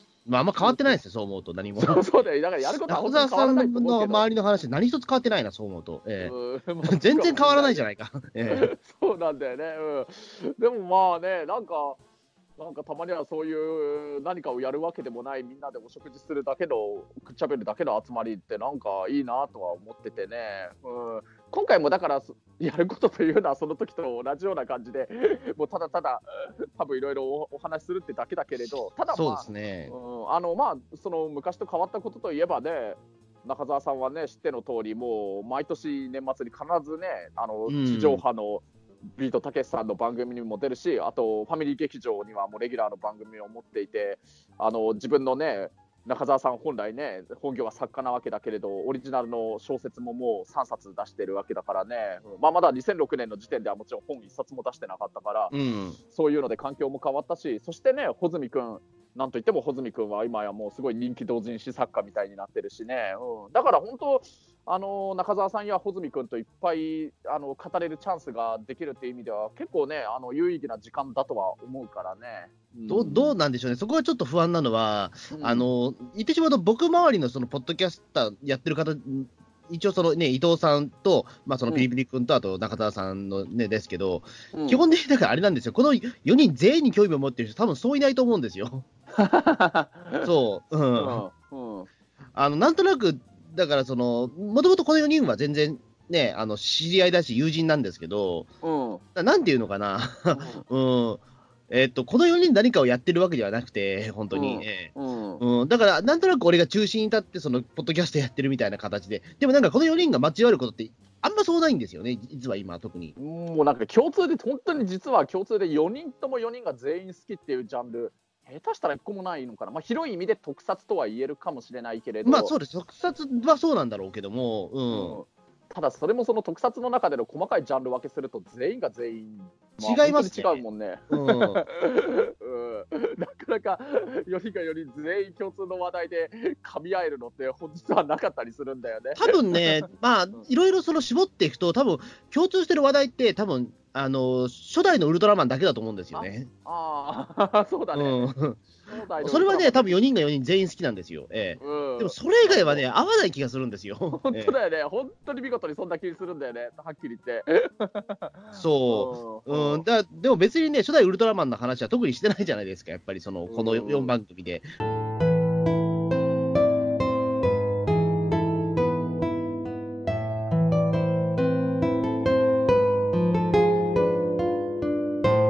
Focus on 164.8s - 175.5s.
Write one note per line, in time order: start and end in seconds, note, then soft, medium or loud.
164.80 167.39 A2 soft
164.80 165.19 A4 medium
165.20 166.55 E3 soft
165.20 166.07 B4 medium
165.66 166.55 E4 soft
166.11 166.99 C4 soft
166.11 166.54 C5 medium
166.55 167.44 E4 soft
166.55 166.98 D5 medium
167.00 167.44 C4 soft
167.00 167.42 C5 medium
167.43 170.05 G#2 soft
167.43 167.86 B4 medium
167.87 169.22 E3 soft
167.87 168.30 G#4 medium
168.32 169.21 E4 soft
168.32 168.75 A4 medium
168.77 169.64 B3 soft
168.77 169.20 B4 medium
169.22 170.07 E4 soft
169.65 170.09 B3 soft
170.07 172.66 A2 soft
170.07 170.70 E5 medium
170.51 171.83 E3 soft
170.72 170.94 D5 soft
170.93 171.81 E4 soft
170.93 171.36 C5 medium
171.38 172.26 C4 soft
171.38 172.02 B4 medium
171.82 172.68 E4 soft
172.04 172.25 A4 medium
172.26 172.70 C4 soft
172.26 172.68 C5 medium
172.69 175.20 G#2 soft
172.69 173.30 B4 medium
173.13 174.40 F3 soft
173.35 173.53 A4 soft
173.54 174.38 F4 soft
173.54 173.95 G#4 medium
173.96 174.81 D4 soft
173.96 175.20 B4 medium
174.39 175.25 F4 soft
174.82 175.25 D4 soft
175.24 175.49 A2 soft
175.24 175.49 C5 medium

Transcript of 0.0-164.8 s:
まあ、あんま変わってないですよ、そう思うと、何も。そうそうだよ、だからやることは変わらないと思のうけど。周りの話、何一つ変わってないな、そう思うと。ええうん 全然変わらないじゃん。ないか。ええ そうなんだよね。うん。でもまあね、なんか、なんかたまにはそういう何かをやるわけでもない、みんなでお食事するだけの、くっちゃべるだけの集まりって、なんかいいなとは思っててね。うん。今回もだから、やることというのは、その時と同じような感じで、もうただただ、多分いろいろおお話しするってだけだけれど、ただまあ、そうですね。うん、あのまあその昔と変わったことといえばね中澤さんはね知っての通りもう毎年年末に必ずねあのうん地上波のビートたけしさんの番組にも出るしあとファミリー劇場にはもうレギュラーの番組を持っていてあの自分のね 中澤さん本来ね本業は作家なわけだけれどオリジナルの小説ももう3冊出してるわけだからね、うん。まあ、まだ2006年の時点ではもちろん本1冊も出してなかったから、うん。そういうので環境も変わったし、そしてね、穂積君、なんといっても穂積君は今やもうすごい人気同人誌作家みたいになってるしね、うん、だから本当、あの中澤さんや穂積君といっぱいあの語れるチャンスができるっていう意味では、結構ね、あの有意義な時間だとは思うからね。ん。どうどうなんでしょうね、そこはちょっと不安なのは、うん。あの言ってしまうと、僕周りのそのポッドキャスターやってる方、一応その、ね、伊藤さんと、まあ、そのうん。ピリピリ君と、あと中澤さんの、ね、ですけど、うん。基本的にだからあれなんですよ、この4人全員に興味を持ってる人、多分そういないと思うんですよ。そう、うん。うん。うん。あのなんとなく、だからその、もともとこの4人は全然、ね、あの知り合いだし、友人なんですけど、うん。ななんていうのかな、うん、えっと、この4人何かをやってるわけではなくて、本当に。うん。ええ。うん。うん、だから、なんとなく俺が中心に立って、その、ポッドキャストやってるみたいな形で、でもなんかこの4人が交わることって、あんまそうないんですよね、実は今、特に。もうなんか共通で、本当に実は共通で4人とも4人が全員好きっていうジャンル、下手したら1個もないのかな、まあ、広い意味で特撮とは言えるかもしれないけれど、まあそうです、特撮はそうなんだろうけども、うん。うん。ただそれもその特撮の中での細かいジャンル分けすると、全員が全員、違いますね。違うもんね。うん、 うん。なかなか 4人が4人全員共通の話題で 噛み合えるのって、本日はなかったりするんだよね。多分ね、 まあ、いろいろその絞っていくと、多分共通してる話題って、多分あの初代のウルトラマンだけだと思うんですよね。ああ、 そうだね。うん、それはね、多分4人が4人全員好きなんですよ。ええうんでもそれ以外はね、合わない気がするんですよ。本え当だよね、本当に見事にそんな気するんだよね、はっきり言って。えそう。うん、だでも別にね、初代ウルトラマンの話は特にしてないじゃないですか、やっぱりそのこのうん4番組で。